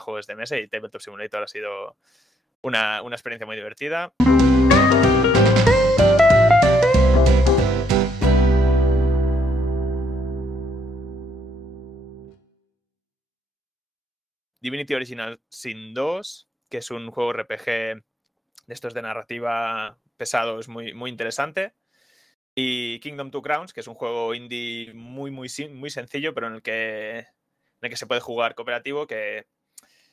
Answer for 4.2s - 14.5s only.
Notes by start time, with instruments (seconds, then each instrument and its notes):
Already playing: upright bass D2
4.26 honky-tonk piano E3 G3 C4 G4 B4, electric slide guitar C4
4.39 upright bass C2, steel-string acoustic guitar C3 G3 B3 E4 G4, kick, ride
4.70 upright bass G1, steel-string acoustic guitar C3 G3 B3 E4 G4, pedal steel guitar D#5, kick, snare, hi-hat pedal, ride
4.90 honky-tonk piano E3 G3 B3 C4 E4, pedal steel guitar A#4, ride
5.02 upright bass B1, steel-string acoustic guitar C3 G3 B3 E4 G4, pedal steel guitar G4, kick, ride
5.24 pedal steel guitar A#4
5.33 upright bass A1, steel-string acoustic guitar C3 G3 B3 E4 G4, honky-tonk piano E3 G3 B3 C4 G4, pedal steel guitar C5, snare, hi-hat pedal
5.46 snare
5.56 snare
5.67 upright bass G1, steel-string acoustic guitar C3 F3 C4 D4 G4, electric slide guitar C5, kick, crash
5.97 upright bass G1, steel-string acoustic guitar C3 F3 C4 D4 G4, honky-tonk piano F3 G3 C4 D4 F4, electric slide guitar D5, kick, hi-hat pedal, ride
6.19 electric slide guitar E5, ride
6.29 upright bass A1, steel-string acoustic guitar C3 F3 C4 D4 G4, kick, ride
6.51 electric slide guitar F5
6.62 upright bass B1, steel-string acoustic guitar C3 F3 C4 D4 G4, electric slide guitar D5, kick, hi-hat pedal, ride
6.83 electric slide guitar C5, ride
6.93 upright bass C2, steel-string acoustic guitar C3 G3 B3 E4 G4, kick, ride
7.14 honky-tonk piano E3 G3 B3 C4 E4
7.26 steel-string acoustic guitar C3 G3 B3 E4 G4, kick, hi-hat pedal, ride
7.46 honky-tonk piano E3 G3 B3 C4 G4, ride
7.57 upright bass G1, steel-string acoustic guitar C3 G3 B3 E4 G4, kick
7.89 steel-string acoustic guitar C3 G3 B3 E4 G4, kick, hi-hat pedal, ride
8.21 upright bass C2, honky-tonk piano C3 G3 B3 D4 E4, steel-string acoustic guitar C3 G3 B3 E4 G4